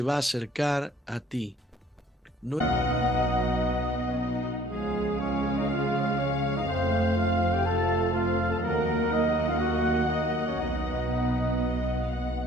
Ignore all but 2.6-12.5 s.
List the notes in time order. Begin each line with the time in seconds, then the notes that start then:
Already playing: D#5 F5 F#5
2.68 B1 B2 F#3 B3 D#4 D#5
3.18 F#3
3.69 B3
4.08 C#4
4.19 D#4
4.69 C#2 C#3 F3 G#3 G#4 C#5 F5
5.19 F3 G#3 C#4 C#5
5.57 B3 D#4 D#5
5.68 F3 G#3 C#4 F4 F5
6.18 F3 G#3 C#4 C#5
6.56 B3 D#4 D#5
6.67 F1 F2 F3 A3 C4 C5
7.16 F3 A3 C4 F4 F5
7.53 E4 G4 G5
7.65 F3 A3 F4 A4 A5
8.13 F3 A3 C4 F4 F5
8.50 F4 A4 A5
8.61 D#2 F#3 A#3 A#4 D#5 F#5
9.11 F#3 A#3 D#4 D#5
9.48 C#4 F4 F5
9.59 F#3 A#3 D#4 F#4 F#5
10.09 F#3 A#3 D#4 D#5
10.47 A#3 C#4 C#5
10.60 B1 B2 F#3 B3 D#4 D#5
11.12 B4
11.63 D#5
12.01 F5
12.12 F#5